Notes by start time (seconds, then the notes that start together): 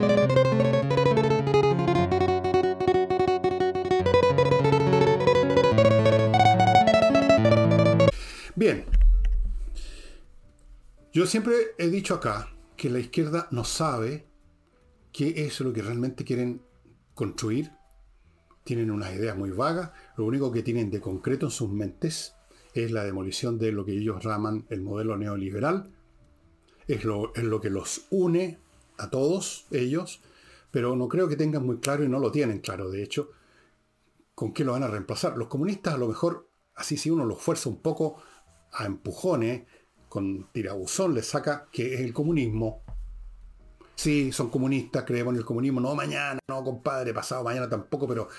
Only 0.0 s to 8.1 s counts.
Already playing: B2 F#3 G#3
0.03 D5
0.09 D5
0.17 D5
0.22 C3
0.30 C5
0.36 C5
0.45 C5
0.52 A3
0.60 C#5
0.65 C#5
0.73 C#5
0.82 C#3
0.91 B4
0.97 B4
1.06 B4
1.11 A3
1.17 A4
1.23 A4
1.30 A4
1.39 C#3
1.47 G#4
1.54 G#4
1.63 G#4
1.71 F3
1.79 F4
1.88 F4
1.95 F#2 F4
2.12 F#4
2.21 F#4
2.28 F#4
2.44 F#4
2.54 F#4
2.63 F#4
2.80 F#4
2.88 F#4
2.94 F#4
3.10 F#4
3.19 F#4
3.28 F#4
3.44 F#4
3.51 F#4
3.60 F#4
3.75 F#4
3.85 F#4
3.91 F#4
3.99 F#2
4.06 B4
4.14 B4
4.23 B4
4.30 C#3
4.38 B4
4.45 B4
4.51 B4
4.59 C#3
4.64 A4
4.72 A4
4.80 A4
4.87 F#3
4.93 A4
5.01 A4
5.07 A4
5.15 C#3
5.20 B4
5.27 B4
5.35 B4
5.43 C#4
5.50 B4
5.57 B4
5.64 B4
5.71 A2
5.78 C#5
5.85 C#5
5.91 C#5
5.99 A3
6.06 C#5
6.12 C#5
6.19 C#5
6.27 A3
6.34 F#5
6.39 F#5
6.45 F#5
6.54 F#3
6.60 F#5
6.67 F#5
6.75 F#5
6.81 A3
6.87 E5
6.94 E5
7.02 E5
7.10 C#4
7.15 E5
7.22 E5
7.29 E5
7.37 A2
7.45 D5
7.51 D5
7.57 D5
7.64 E3
7.71 D5
7.79 D5
7.85 D5
7.93 E3
8.00 C#5
8.08 C#5